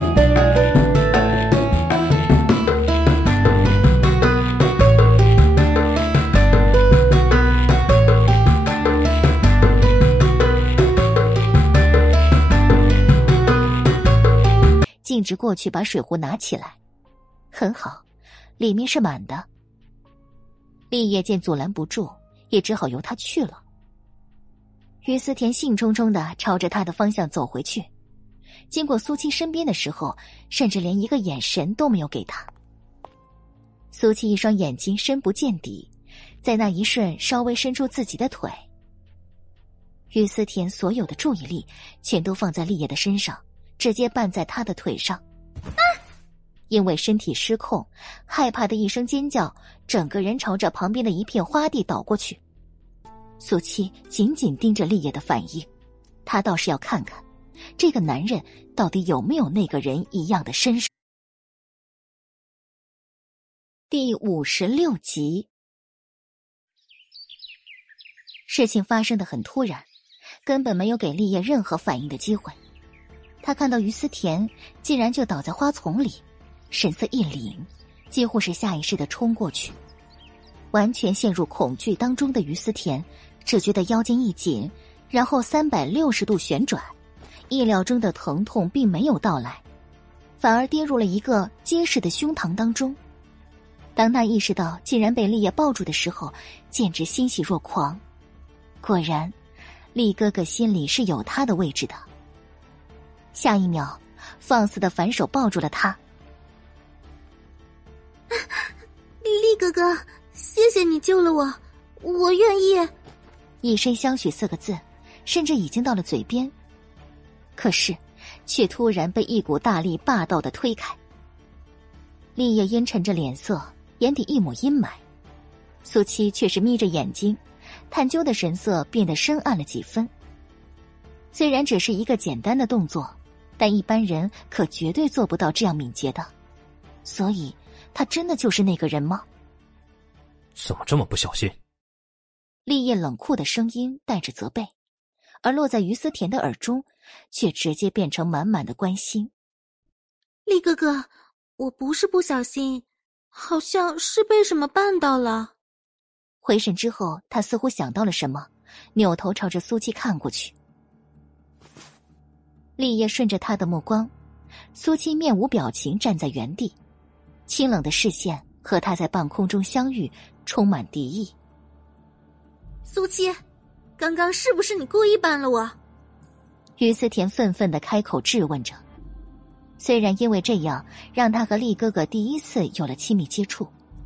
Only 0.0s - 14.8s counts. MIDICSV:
0, 0, Header, 1, 5, 480
1, 0, Start_track
1, 0, Key_signature, 2, "major"
1, 0, Tempo, 385356
1, 1417, Time_signature, 4, 2, 24, 8
1, 18491, End_track
2, 0, Start_track
2, 0, Title_t, "Nylon-string guitar"
2, 0, Program_c, 0, 24
2, 0, Note_on_c, 0, 76, 97
2, 201, Note_off_c, 0, 76, 0
2, 206, Note_on_c, 0, 74, 101
2, 658, Note_off_c, 0, 74, 0
2, 686, Note_on_c, 0, 71, 87
2, 1434, Note_off_c, 0, 71, 0
2, 1437, Note_on_c, 0, 73, 87
2, 2820, Note_off_c, 0, 73, 0
2, 18491, End_track
3, 0, Start_track
3, 0, Title_t, "Cuban tres"
3, 0, Program_c, 1, 25
3, 0, Note_on_c, 1, 68, 75
3, 203, Note_off_c, 1, 68, 0
3, 213, Note_on_c, 1, 62, 74
3, 447, Note_off_c, 1, 62, 0
3, 462, Note_on_c, 1, 56, 74
3, 692, Note_off_c, 1, 56, 0
3, 701, Note_on_c, 1, 62, 69
3, 1165, Note_off_c, 1, 62, 0
3, 1184, Note_on_c, 1, 57, 83
3, 1409, Note_off_c, 1, 57, 0
3, 1424, Note_on_c, 1, 57, 84
3, 1887, Note_off_c, 1, 57, 0
3, 1900, Note_on_c, 1, 61, 67
3, 2366, Note_off_c, 1, 61, 0
3, 2386, Note_on_c, 1, 64, 70
3, 2616, Note_off_c, 1, 64, 0
3, 2634, Note_on_c, 1, 69, 73
3, 3093, Note_off_c, 1, 69, 0
3, 3114, Note_on_c, 1, 64, 72
3, 3341, Note_off_c, 1, 64, 0
3, 3588, Note_on_c, 1, 64, 76
3, 4051, Note_off_c, 1, 64, 0
3, 4071, Note_on_c, 1, 62, 75
3, 4532, Note_off_c, 1, 62, 0
3, 4550, Note_on_c, 1, 71, 72
3, 5012, Note_off_c, 1, 71, 0
3, 5024, Note_on_c, 1, 66, 76
3, 5256, Note_off_c, 1, 66, 0
3, 5269, Note_on_c, 1, 59, 85
3, 5731, Note_off_c, 1, 59, 0
3, 5744, Note_on_c, 1, 66, 75
3, 5976, Note_off_c, 1, 66, 0
3, 5987, Note_on_c, 1, 73, 79
3, 6450, Note_off_c, 1, 73, 0
3, 6463, Note_on_c, 1, 67, 76
3, 6928, Note_off_c, 1, 67, 0
3, 6944, Note_on_c, 1, 62, 81
3, 7409, Note_off_c, 1, 62, 0
3, 7427, Note_on_c, 1, 64, 81
3, 7891, Note_off_c, 1, 64, 0
3, 7912, Note_on_c, 1, 62, 84
3, 8374, Note_off_c, 1, 62, 0
3, 8393, Note_on_c, 1, 71, 79
3, 8854, Note_off_c, 1, 71, 0
3, 8875, Note_on_c, 1, 66, 76
3, 9102, Note_off_c, 1, 66, 0
3, 9113, Note_on_c, 1, 59, 86
3, 9574, Note_off_c, 1, 59, 0
3, 9595, Note_on_c, 1, 66, 73
3, 9823, Note_off_c, 1, 66, 0
3, 9834, Note_on_c, 1, 73, 76
3, 10295, Note_off_c, 1, 73, 0
3, 10311, Note_on_c, 1, 67, 78
3, 10773, Note_off_c, 1, 67, 0
3, 10802, Note_on_c, 1, 62, 78
3, 11259, Note_off_c, 1, 62, 0
3, 11273, Note_on_c, 1, 64, 81
3, 11734, Note_off_c, 1, 64, 0
3, 11754, Note_on_c, 1, 62, 81
3, 12215, Note_off_c, 1, 62, 0
3, 12236, Note_on_c, 1, 71, 79
3, 12696, Note_off_c, 1, 71, 0
3, 12718, Note_on_c, 1, 66, 79
3, 12944, Note_off_c, 1, 66, 0
3, 12961, Note_on_c, 1, 59, 82
3, 13418, Note_off_c, 1, 59, 0
3, 13434, Note_on_c, 1, 66, 73
3, 13662, Note_off_c, 1, 66, 0
3, 13671, Note_on_c, 1, 73, 75
3, 14132, Note_off_c, 1, 73, 0
3, 14147, Note_on_c, 1, 67, 72
3, 14611, Note_off_c, 1, 67, 0
3, 14633, Note_on_c, 1, 62, 81
3, 15093, Note_off_c, 1, 62, 0
3, 15111, Note_on_c, 1, 64, 84
3, 15572, Note_off_c, 1, 64, 0
3, 15591, Note_on_c, 1, 62, 81
3, 16052, Note_off_c, 1, 62, 0
3, 16065, Note_on_c, 1, 71, 74
3, 16528, Note_off_c, 1, 71, 0
3, 16550, Note_on_c, 1, 66, 75
3, 16778, Note_off_c, 1, 66, 0
3, 16783, Note_on_c, 1, 59, 85
3, 17246, Note_off_c, 1, 59, 0
3, 17265, Note_on_c, 1, 66, 74
3, 17494, Note_off_c, 1, 66, 0
3, 17515, Note_on_c, 1, 73, 80
3, 17972, Note_off_c, 1, 73, 0
3, 17989, Note_on_c, 1, 67, 75
3, 18448, Note_off_c, 1, 67, 0
3, 18491, End_track
4, 0, Start_track
4, 0, Title_t, "Upright bass"
4, 0, Program_c, 2, 32
4, 0, Note_on_c, 2, 40, 83
4, 133, Note_off_c, 2, 40, 0
4, 194, Note_on_c, 2, 35, 86
4, 876, Note_off_c, 2, 35, 0
4, 932, Note_on_c, 2, 33, 84
4, 2063, Note_off_c, 2, 33, 0
4, 2140, Note_on_c, 2, 40, 85
4, 2811, Note_off_c, 2, 40, 0
4, 2859, Note_on_c, 2, 38, 87
4, 3987, Note_off_c, 2, 38, 0
4, 4052, Note_on_c, 2, 31, 90
4, 4727, Note_off_c, 2, 31, 0
4, 4775, Note_on_c, 2, 35, 89
4, 5905, Note_off_c, 2, 35, 0
4, 5967, Note_on_c, 2, 33, 92
4, 6645, Note_off_c, 2, 33, 0
4, 6694, Note_on_c, 2, 38, 89
4, 7825, Note_off_c, 2, 38, 0
4, 7894, Note_on_c, 2, 31, 91
4, 8569, Note_off_c, 2, 31, 0
4, 8607, Note_on_c, 2, 35, 93
4, 9741, Note_off_c, 2, 35, 0
4, 9823, Note_on_c, 2, 33, 87
4, 10494, Note_off_c, 2, 33, 0
4, 10536, Note_on_c, 2, 38, 86
4, 11666, Note_off_c, 2, 38, 0
4, 11741, Note_on_c, 2, 31, 94
4, 12412, Note_off_c, 2, 31, 0
4, 12461, Note_on_c, 2, 35, 83
4, 13588, Note_off_c, 2, 35, 0
4, 13667, Note_on_c, 2, 33, 88
4, 14335, Note_off_c, 2, 33, 0
4, 14381, Note_on_c, 2, 38, 93
4, 15507, Note_off_c, 2, 38, 0
4, 15571, Note_on_c, 2, 31, 92
4, 16246, Note_off_c, 2, 31, 0
4, 16296, Note_on_c, 2, 35, 90
4, 17423, Note_off_c, 2, 35, 0
4, 17494, Note_on_c, 2, 33, 83
4, 18165, Note_off_c, 2, 33, 0
4, 18218, Note_on_c, 2, 38, 87
4, 18491, Note_off_c, 2, 38, 0
4, 18491, End_track
5, 0, Start_track
5, 0, Title_t, "Drums"
5, 211, Note_on_c, 9, 63, 35
5, 217, Note_on_c, 9, 73, 67
5, 218, Note_on_c, 9, 60, 33
5, 335, Note_off_c, 9, 63, 0
5, 342, Note_off_c, 9, 73, 0
5, 343, Note_off_c, 9, 60, 0
5, 446, Note_on_c, 9, 63, 34
5, 447, Note_on_c, 9, 60, 66
5, 456, Note_on_c, 9, 74, 64
5, 570, Note_off_c, 9, 63, 0
5, 571, Note_off_c, 9, 60, 0
5, 580, Note_off_c, 9, 74, 0
5, 688, Note_on_c, 9, 63, 32
5, 700, Note_on_c, 9, 60, 34
5, 813, Note_off_c, 9, 63, 0
5, 825, Note_off_c, 9, 60, 0
5, 932, Note_on_c, 9, 63, 83
5, 934, Note_on_c, 9, 73, 67
5, 940, Note_on_c, 9, 60, 34
5, 940, Note_on_c, 9, 61, 83
5, 1057, Note_off_c, 9, 63, 0
5, 1058, Note_off_c, 9, 73, 0
5, 1065, Note_off_c, 9, 60, 0
5, 1065, Note_off_c, 9, 61, 0
5, 1177, Note_on_c, 9, 63, 79
5, 1185, Note_on_c, 9, 73, 65
5, 1301, Note_off_c, 9, 63, 0
5, 1310, Note_off_c, 9, 73, 0
5, 1408, Note_on_c, 9, 63, 34
5, 1417, Note_on_c, 9, 60, 66
5, 1438, Note_on_c, 9, 74, 70
5, 1533, Note_off_c, 9, 63, 0
5, 1542, Note_off_c, 9, 60, 0
5, 1562, Note_off_c, 9, 74, 0
5, 1650, Note_on_c, 9, 63, 37
5, 1658, Note_on_c, 9, 60, 33
5, 1775, Note_off_c, 9, 63, 0
5, 1783, Note_off_c, 9, 60, 0
5, 1890, Note_on_c, 9, 63, 87
5, 1897, Note_on_c, 9, 60, 54
5, 1908, Note_on_c, 9, 73, 71
5, 2015, Note_off_c, 9, 63, 0
5, 2022, Note_off_c, 9, 60, 0
5, 2033, Note_off_c, 9, 73, 0
5, 2129, Note_on_c, 9, 63, 34
5, 2134, Note_on_c, 9, 60, 33
5, 2151, Note_on_c, 9, 73, 68
5, 2254, Note_off_c, 9, 63, 0
5, 2258, Note_off_c, 9, 60, 0
5, 2276, Note_off_c, 9, 73, 0
5, 2371, Note_on_c, 9, 60, 67
5, 2383, Note_on_c, 9, 63, 34
5, 2387, Note_on_c, 9, 74, 64
5, 2496, Note_off_c, 9, 60, 0
5, 2507, Note_off_c, 9, 63, 0
5, 2512, Note_off_c, 9, 74, 0
5, 2618, Note_on_c, 9, 63, 91
5, 2624, Note_on_c, 9, 60, 35
5, 2742, Note_off_c, 9, 63, 0
5, 2749, Note_off_c, 9, 60, 0
5, 2859, Note_on_c, 9, 63, 89
5, 2860, Note_on_c, 9, 60, 33
5, 2860, Note_on_c, 9, 61, 85
5, 2870, Note_on_c, 9, 73, 68
5, 2984, Note_off_c, 9, 63, 0
5, 2985, Note_off_c, 9, 60, 0
5, 2985, Note_off_c, 9, 61, 0
5, 2994, Note_off_c, 9, 73, 0
5, 3102, Note_on_c, 9, 64, 107
5, 3123, Note_on_c, 9, 73, 72
5, 3227, Note_off_c, 9, 64, 0
5, 3247, Note_off_c, 9, 73, 0
5, 3332, Note_on_c, 9, 56, 107
5, 3343, Note_on_c, 9, 63, 35
5, 3354, Note_on_c, 9, 74, 73
5, 3457, Note_off_c, 9, 56, 0
5, 3468, Note_off_c, 9, 63, 0
5, 3478, Note_off_c, 9, 74, 0
5, 3587, Note_on_c, 9, 63, 37
5, 3711, Note_off_c, 9, 63, 0
5, 3819, Note_on_c, 9, 63, 98
5, 3822, Note_on_c, 9, 56, 67
5, 3842, Note_on_c, 9, 73, 69
5, 3943, Note_off_c, 9, 63, 0
5, 3947, Note_off_c, 9, 56, 0
5, 3967, Note_off_c, 9, 73, 0
5, 4061, Note_on_c, 9, 63, 37
5, 4065, Note_on_c, 9, 56, 69
5, 4075, Note_on_c, 9, 73, 71
5, 4185, Note_off_c, 9, 63, 0
5, 4190, Note_off_c, 9, 56, 0
5, 4199, Note_off_c, 9, 73, 0
5, 4300, Note_on_c, 9, 56, 100
5, 4306, Note_on_c, 9, 63, 34
5, 4306, Note_on_c, 9, 64, 84
5, 4318, Note_on_c, 9, 74, 68
5, 4425, Note_off_c, 9, 56, 0
5, 4430, Note_off_c, 9, 63, 0
5, 4430, Note_off_c, 9, 64, 0
5, 4443, Note_off_c, 9, 74, 0
5, 4544, Note_on_c, 9, 63, 35
5, 4544, Note_on_c, 9, 64, 76
5, 4668, Note_off_c, 9, 63, 0
5, 4668, Note_off_c, 9, 64, 0
5, 4778, Note_on_c, 9, 63, 85
5, 4786, Note_on_c, 9, 56, 66
5, 4798, Note_on_c, 9, 73, 72
5, 4902, Note_off_c, 9, 63, 0
5, 4910, Note_off_c, 9, 56, 0
5, 4922, Note_off_c, 9, 73, 0
5, 5016, Note_on_c, 9, 63, 84
5, 5026, Note_on_c, 9, 56, 74
5, 5031, Note_on_c, 9, 73, 71
5, 5141, Note_off_c, 9, 63, 0
5, 5150, Note_off_c, 9, 56, 0
5, 5155, Note_off_c, 9, 73, 0
5, 5259, Note_on_c, 9, 56, 106
5, 5261, Note_on_c, 9, 63, 37
5, 5272, Note_on_c, 9, 74, 70
5, 5384, Note_off_c, 9, 56, 0
5, 5386, Note_off_c, 9, 63, 0
5, 5397, Note_off_c, 9, 74, 0
5, 5498, Note_on_c, 9, 63, 37
5, 5623, Note_off_c, 9, 63, 0
5, 5731, Note_on_c, 9, 56, 68
5, 5732, Note_on_c, 9, 63, 99
5, 5750, Note_on_c, 9, 73, 71
5, 5856, Note_off_c, 9, 56, 0
5, 5857, Note_off_c, 9, 63, 0
5, 5874, Note_off_c, 9, 73, 0
5, 5973, Note_on_c, 9, 56, 73
5, 5979, Note_on_c, 9, 73, 72
5, 6098, Note_off_c, 9, 56, 0
5, 6104, Note_off_c, 9, 73, 0
5, 6210, Note_on_c, 9, 56, 109
5, 6224, Note_on_c, 9, 63, 36
5, 6224, Note_on_c, 9, 74, 70
5, 6335, Note_off_c, 9, 56, 0
5, 6348, Note_off_c, 9, 63, 0
5, 6349, Note_off_c, 9, 74, 0
5, 6467, Note_on_c, 9, 63, 33
5, 6591, Note_off_c, 9, 63, 0
5, 6699, Note_on_c, 9, 73, 73
5, 6700, Note_on_c, 9, 63, 87
5, 6702, Note_on_c, 9, 56, 68
5, 6823, Note_off_c, 9, 73, 0
5, 6824, Note_off_c, 9, 63, 0
5, 6827, Note_off_c, 9, 56, 0
5, 6934, Note_on_c, 9, 63, 73
5, 6942, Note_on_c, 9, 56, 72
5, 6946, Note_on_c, 9, 73, 70
5, 7059, Note_off_c, 9, 63, 0
5, 7066, Note_off_c, 9, 56, 0
5, 7071, Note_off_c, 9, 73, 0
5, 7173, Note_on_c, 9, 56, 98
5, 7173, Note_on_c, 9, 63, 32
5, 7186, Note_on_c, 9, 74, 71
5, 7298, Note_off_c, 9, 56, 0
5, 7298, Note_off_c, 9, 63, 0
5, 7311, Note_off_c, 9, 74, 0
5, 7414, Note_on_c, 9, 63, 36
5, 7538, Note_off_c, 9, 63, 0
5, 7654, Note_on_c, 9, 63, 94
5, 7656, Note_on_c, 9, 56, 73
5, 7666, Note_on_c, 9, 73, 72
5, 7778, Note_off_c, 9, 63, 0
5, 7780, Note_off_c, 9, 56, 0
5, 7791, Note_off_c, 9, 73, 0
5, 7890, Note_on_c, 9, 56, 68
5, 7895, Note_on_c, 9, 63, 37
5, 7906, Note_on_c, 9, 73, 75
5, 8015, Note_off_c, 9, 56, 0
5, 8020, Note_off_c, 9, 63, 0
5, 8030, Note_off_c, 9, 73, 0
5, 8131, Note_on_c, 9, 63, 36
5, 8131, Note_on_c, 9, 64, 85
5, 8135, Note_on_c, 9, 56, 104
5, 8143, Note_on_c, 9, 74, 67
5, 8255, Note_off_c, 9, 63, 0
5, 8255, Note_off_c, 9, 64, 0
5, 8260, Note_off_c, 9, 56, 0
5, 8267, Note_off_c, 9, 74, 0
5, 8376, Note_on_c, 9, 63, 37
5, 8500, Note_off_c, 9, 63, 0
5, 8611, Note_on_c, 9, 63, 85
5, 8626, Note_on_c, 9, 56, 73
5, 8630, Note_on_c, 9, 73, 74
5, 8735, Note_off_c, 9, 63, 0
5, 8751, Note_off_c, 9, 56, 0
5, 8755, Note_off_c, 9, 73, 0
5, 8854, Note_on_c, 9, 63, 90
5, 8864, Note_on_c, 9, 56, 73
5, 8871, Note_on_c, 9, 73, 67
5, 8979, Note_off_c, 9, 63, 0
5, 8989, Note_off_c, 9, 56, 0
5, 8996, Note_off_c, 9, 73, 0
5, 9096, Note_on_c, 9, 63, 34
5, 9106, Note_on_c, 9, 56, 106
5, 9111, Note_on_c, 9, 74, 71
5, 9220, Note_off_c, 9, 63, 0
5, 9231, Note_off_c, 9, 56, 0
5, 9236, Note_off_c, 9, 74, 0
5, 9337, Note_on_c, 9, 63, 39
5, 9462, Note_off_c, 9, 63, 0
5, 9576, Note_on_c, 9, 63, 98
5, 9584, Note_on_c, 9, 56, 69
5, 9593, Note_on_c, 9, 73, 69
5, 9700, Note_off_c, 9, 63, 0
5, 9709, Note_off_c, 9, 56, 0
5, 9717, Note_off_c, 9, 73, 0
5, 9829, Note_on_c, 9, 56, 72
5, 9832, Note_on_c, 9, 73, 74
5, 9953, Note_off_c, 9, 56, 0
5, 9956, Note_off_c, 9, 73, 0
5, 10057, Note_on_c, 9, 63, 38
5, 10066, Note_on_c, 9, 56, 102
5, 10067, Note_on_c, 9, 74, 70
5, 10182, Note_off_c, 9, 63, 0
5, 10190, Note_off_c, 9, 56, 0
5, 10191, Note_off_c, 9, 74, 0
5, 10299, Note_on_c, 9, 63, 34
5, 10424, Note_off_c, 9, 63, 0
5, 10540, Note_on_c, 9, 63, 82
5, 10545, Note_on_c, 9, 56, 68
5, 10552, Note_on_c, 9, 73, 70
5, 10664, Note_off_c, 9, 63, 0
5, 10669, Note_off_c, 9, 56, 0
5, 10677, Note_off_c, 9, 73, 0
5, 10789, Note_on_c, 9, 56, 72
5, 10795, Note_on_c, 9, 73, 70
5, 10913, Note_off_c, 9, 56, 0
5, 10920, Note_off_c, 9, 73, 0
5, 11027, Note_on_c, 9, 63, 32
5, 11030, Note_on_c, 9, 56, 104
5, 11035, Note_on_c, 9, 74, 68
5, 11151, Note_off_c, 9, 63, 0
5, 11154, Note_off_c, 9, 56, 0
5, 11160, Note_off_c, 9, 74, 0
5, 11262, Note_on_c, 9, 63, 37
5, 11386, Note_off_c, 9, 63, 0
5, 11504, Note_on_c, 9, 63, 98
5, 11512, Note_on_c, 9, 73, 72
5, 11517, Note_on_c, 9, 56, 70
5, 11628, Note_off_c, 9, 63, 0
5, 11637, Note_off_c, 9, 73, 0
5, 11642, Note_off_c, 9, 56, 0
5, 11746, Note_on_c, 9, 63, 35
5, 11751, Note_on_c, 9, 56, 68
5, 11763, Note_on_c, 9, 73, 73
5, 11870, Note_off_c, 9, 63, 0
5, 11875, Note_off_c, 9, 56, 0
5, 11887, Note_off_c, 9, 73, 0
5, 11988, Note_on_c, 9, 63, 35
5, 11988, Note_on_c, 9, 64, 83
5, 11989, Note_on_c, 9, 56, 108
5, 12000, Note_on_c, 9, 74, 69
5, 12112, Note_off_c, 9, 63, 0
5, 12112, Note_off_c, 9, 64, 0
5, 12113, Note_off_c, 9, 56, 0
5, 12124, Note_off_c, 9, 74, 0
5, 12229, Note_on_c, 9, 63, 36
5, 12229, Note_on_c, 9, 64, 72
5, 12354, Note_off_c, 9, 63, 0
5, 12354, Note_off_c, 9, 64, 0
5, 12469, Note_on_c, 9, 63, 87
5, 12472, Note_on_c, 9, 56, 68
5, 12478, Note_on_c, 9, 73, 75
5, 12594, Note_off_c, 9, 63, 0
5, 12596, Note_off_c, 9, 56, 0
5, 12602, Note_off_c, 9, 73, 0
5, 12708, Note_on_c, 9, 56, 71
5, 12714, Note_on_c, 9, 63, 84
5, 12725, Note_on_c, 9, 73, 69
5, 12832, Note_off_c, 9, 56, 0
5, 12839, Note_off_c, 9, 63, 0
5, 12849, Note_off_c, 9, 73, 0
5, 12951, Note_on_c, 9, 63, 35
5, 12955, Note_on_c, 9, 56, 103
5, 12967, Note_on_c, 9, 74, 71
5, 13076, Note_off_c, 9, 63, 0
5, 13079, Note_off_c, 9, 56, 0
5, 13091, Note_off_c, 9, 74, 0
5, 13196, Note_on_c, 9, 63, 37
5, 13320, Note_off_c, 9, 63, 0
5, 13425, Note_on_c, 9, 56, 65
5, 13433, Note_on_c, 9, 63, 95
5, 13441, Note_on_c, 9, 73, 69
5, 13550, Note_off_c, 9, 56, 0
5, 13557, Note_off_c, 9, 63, 0
5, 13565, Note_off_c, 9, 73, 0
5, 13662, Note_on_c, 9, 56, 68
5, 13686, Note_on_c, 9, 73, 73
5, 13787, Note_off_c, 9, 56, 0
5, 13811, Note_off_c, 9, 73, 0
5, 13905, Note_on_c, 9, 56, 109
5, 13909, Note_on_c, 9, 63, 37
5, 13918, Note_on_c, 9, 74, 71
5, 14029, Note_off_c, 9, 56, 0
5, 14034, Note_off_c, 9, 63, 0
5, 14043, Note_off_c, 9, 74, 0
5, 14139, Note_on_c, 9, 63, 34
5, 14264, Note_off_c, 9, 63, 0
5, 14374, Note_on_c, 9, 63, 86
5, 14385, Note_on_c, 9, 56, 72
5, 14399, Note_on_c, 9, 73, 71
5, 14498, Note_off_c, 9, 63, 0
5, 14510, Note_off_c, 9, 56, 0
5, 14524, Note_off_c, 9, 73, 0
5, 14623, Note_on_c, 9, 63, 75
5, 14630, Note_on_c, 9, 56, 77
5, 14643, Note_on_c, 9, 73, 76
5, 14748, Note_off_c, 9, 63, 0
5, 14754, Note_off_c, 9, 56, 0
5, 14768, Note_off_c, 9, 73, 0
5, 14867, Note_on_c, 9, 63, 34
5, 14871, Note_on_c, 9, 56, 108
5, 14880, Note_on_c, 9, 74, 72
5, 14991, Note_off_c, 9, 63, 0
5, 14996, Note_off_c, 9, 56, 0
5, 15005, Note_off_c, 9, 74, 0
5, 15103, Note_on_c, 9, 63, 38
5, 15227, Note_off_c, 9, 63, 0
5, 15343, Note_on_c, 9, 63, 94
5, 15350, Note_on_c, 9, 56, 69
5, 15355, Note_on_c, 9, 73, 71
5, 15468, Note_off_c, 9, 63, 0
5, 15475, Note_off_c, 9, 56, 0
5, 15479, Note_off_c, 9, 73, 0
5, 15579, Note_on_c, 9, 56, 69
5, 15583, Note_on_c, 9, 63, 34
5, 15590, Note_on_c, 9, 73, 69
5, 15704, Note_off_c, 9, 56, 0
5, 15707, Note_off_c, 9, 63, 0
5, 15715, Note_off_c, 9, 73, 0
5, 15816, Note_on_c, 9, 56, 98
5, 15824, Note_on_c, 9, 63, 34
5, 15824, Note_on_c, 9, 64, 88
5, 15828, Note_on_c, 9, 74, 68
5, 15941, Note_off_c, 9, 56, 0
5, 15948, Note_off_c, 9, 63, 0
5, 15948, Note_off_c, 9, 64, 0
5, 15953, Note_off_c, 9, 74, 0
5, 16064, Note_on_c, 9, 63, 34
5, 16188, Note_off_c, 9, 63, 0
5, 16298, Note_on_c, 9, 63, 88
5, 16303, Note_on_c, 9, 73, 74
5, 16307, Note_on_c, 9, 56, 70
5, 16423, Note_off_c, 9, 63, 0
5, 16427, Note_off_c, 9, 73, 0
5, 16432, Note_off_c, 9, 56, 0
5, 16541, Note_on_c, 9, 63, 85
5, 16542, Note_on_c, 9, 56, 72
5, 16545, Note_on_c, 9, 73, 68
5, 16666, Note_off_c, 9, 63, 0
5, 16667, Note_off_c, 9, 56, 0
5, 16670, Note_off_c, 9, 73, 0
5, 16778, Note_on_c, 9, 74, 68
5, 16785, Note_on_c, 9, 56, 102
5, 16785, Note_on_c, 9, 63, 35
5, 16902, Note_off_c, 9, 74, 0
5, 16909, Note_off_c, 9, 56, 0
5, 16909, Note_off_c, 9, 63, 0
5, 17019, Note_on_c, 9, 63, 39
5, 17143, Note_off_c, 9, 63, 0
5, 17254, Note_on_c, 9, 73, 74
5, 17257, Note_on_c, 9, 63, 93
5, 17260, Note_on_c, 9, 56, 71
5, 17379, Note_off_c, 9, 73, 0
5, 17382, Note_off_c, 9, 63, 0
5, 17385, Note_off_c, 9, 56, 0
5, 17500, Note_on_c, 9, 73, 70
5, 17506, Note_on_c, 9, 56, 73
5, 17625, Note_off_c, 9, 73, 0
5, 17631, Note_off_c, 9, 56, 0
5, 17736, Note_on_c, 9, 63, 35
5, 17737, Note_on_c, 9, 74, 67
5, 17744, Note_on_c, 9, 56, 103
5, 17861, Note_off_c, 9, 63, 0
5, 17862, Note_off_c, 9, 74, 0
5, 17869, Note_off_c, 9, 56, 0
5, 17979, Note_on_c, 9, 63, 34
5, 18104, Note_off_c, 9, 63, 0
5, 18212, Note_on_c, 9, 63, 88
5, 18217, Note_on_c, 9, 73, 70
5, 18223, Note_on_c, 9, 56, 71
5, 18337, Note_off_c, 9, 63, 0
5, 18342, Note_off_c, 9, 73, 0
5, 18347, Note_off_c, 9, 56, 0
5, 18454, Note_on_c, 9, 63, 72
5, 18491, Note_off_c, 9, 63, 0
5, 18491, End_track
0, 0, End_of_file